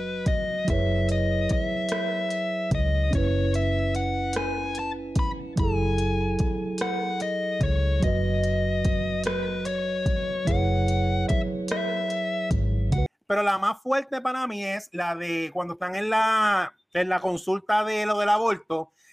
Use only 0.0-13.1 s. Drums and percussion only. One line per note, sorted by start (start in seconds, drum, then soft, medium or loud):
0.26 kick medium
0.26 closed hi-hat soft
0.68 kick medium
0.68 closed hi-hat medium
1.09 closed hi-hat soft
1.49 kick medium
1.49 closed hi-hat soft
1.89 cross-stick medium
1.89 closed hi-hat medium
2.30 closed hi-hat soft
2.71 kick medium
2.71 closed hi-hat soft
3.13 kick medium
3.13 closed hi-hat medium
3.54 closed hi-hat soft
3.95 closed hi-hat soft
4.33 cross-stick medium
4.33 closed hi-hat medium
4.75 closed hi-hat soft
5.16 kick medium
5.16 closed hi-hat soft
5.57 kick loud
5.57 closed hi-hat medium
5.98 closed hi-hat soft
6.39 kick medium
6.39 closed hi-hat soft
6.78 cross-stick loud
6.78 closed hi-hat medium
7.20 closed hi-hat soft
7.61 kick medium
7.61 closed hi-hat soft
8.03 kick loud
8.03 closed hi-hat medium
8.44 closed hi-hat soft
8.85 kick medium
8.85 closed hi-hat soft
9.24 cross-stick loud
9.24 closed hi-hat medium
9.65 closed hi-hat soft
10.06 kick medium
10.06 closed hi-hat soft
10.47 kick medium
10.47 closed hi-hat medium
10.88 closed hi-hat soft
11.29 kick medium
11.29 closed hi-hat soft
11.68 cross-stick loud
11.68 closed hi-hat medium
12.10 closed hi-hat soft
12.51 kick medium
12.51 closed hi-hat soft
12.92 kick loud
12.92 closed hi-hat medium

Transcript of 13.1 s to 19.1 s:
Pero la más fuerte para mí es la de cuando están en la, en la consulta de lo del aborto,